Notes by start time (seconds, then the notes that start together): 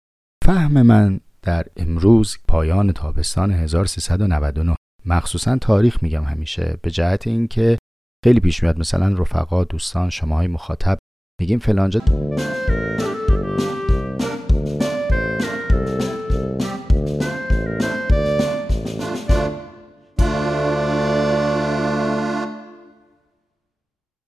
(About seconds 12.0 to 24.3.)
12.07 D2, kick
12.31 D5
12.37 A3 D4 F4 C5, snare
12.53 snare
12.67 A1 A#4, kick
12.97 A3 D4 G4 A4, snare
13.06 G4
13.14 A4
13.28 G1 G4, kick
13.36 A4
13.43 G4
13.58 A#3 D4 G4, snare
13.89 C2, kick, snare
14.19 A#3 D4 A#4, snare
14.49 D2, kick
14.65 snare
14.79 A3 D4 F4 D5, snare
15.10 A1 C5, kick
15.39 A3 D4 F4 A#4, snare
15.70 C2 A4, kick
15.85 snare
15.99 G3 C4 E4, snare
16.30 C2, kick, snare
16.60 G3 C4 G4, snare
16.90 D2, kick
17.05 snare
17.19 A3 D4 F4 C5, snare
17.50 A1, kick, snare
17.66 A#4
17.79 A3 D4 E4 C5, snare
18.09 D2 D5, kick
18.25 snare
18.39 A3 D4 F4, snare
18.69 A1, kick, snare
18.85 snare
18.98 A3 D4 F4, snare
19.14 snare
19.28 D2 A3 D4 F4 D5, kick, snare
20.19 D2 A3 D4 F4 D5, kick, crash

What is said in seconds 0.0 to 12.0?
فهم من در امروز پایان تابستان 1399 مخصوصا تاریخ میگم همیشه به جهت اینکه خیلی پیش میاد مثلا رفقا دوستان شماهای مخاطب میگیم فلانجا